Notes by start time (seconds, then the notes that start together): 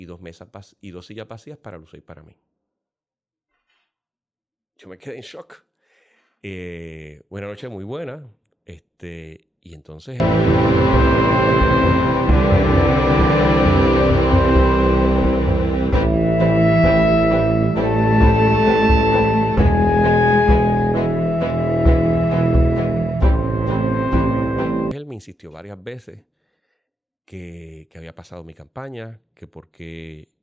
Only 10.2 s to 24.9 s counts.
Already playing: A1 E3 G3 C4 E4 E5
10.47 C3 C4 C5, taiko low
10.71 taiko low
10.93 taiko
11.61 taiko
11.84 taiko low
12.28 C2 D3 E3 G3 C4 D4 D5, taiko
12.52 taiko low
12.74 taiko low
13.20 taiko
13.66 taiko low
14.10 C3 C4 C5, taiko low
14.33 taiko low
14.56 taiko
15.24 taiko
15.48 taiko low
15.93 A1 E3 G3 C4 E4 E5, taiko
16.40 E3 G3 C4
16.84 A1 E3 G3 C4, taiko
17.31 E3 G3 C4
17.75 A1 E3 G3 A3 C4 A4 A5
18.20 E3 G3 C4, taiko
18.66 A1 E3 G3 C4
18.89 taiko
19.12 E3 G3 C4
19.57 E1 E2 E3 G#3 B3 G#4 G#5, taiko
20.04 E3 G#3 B3
20.48 E1 E3 G#3 B3, taiko
20.94 E3 G#3 B3 E4 E5
21.39 E1 E3 G#3 B3
21.85 E3 G#3 B3, taiko
22.31 E1 E3 G#3 B3
22.54 taiko
22.76 E3 G#3 B3
23.20 A1 C3 E3 G3 C4 C5, taiko
23.67 E3 G3 C4
24.12 A1 E3 G3 C4, taiko
24.58 E3 G3 C4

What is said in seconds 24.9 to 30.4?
él me insistió varias veces que, que había pasado mi campaña, que porque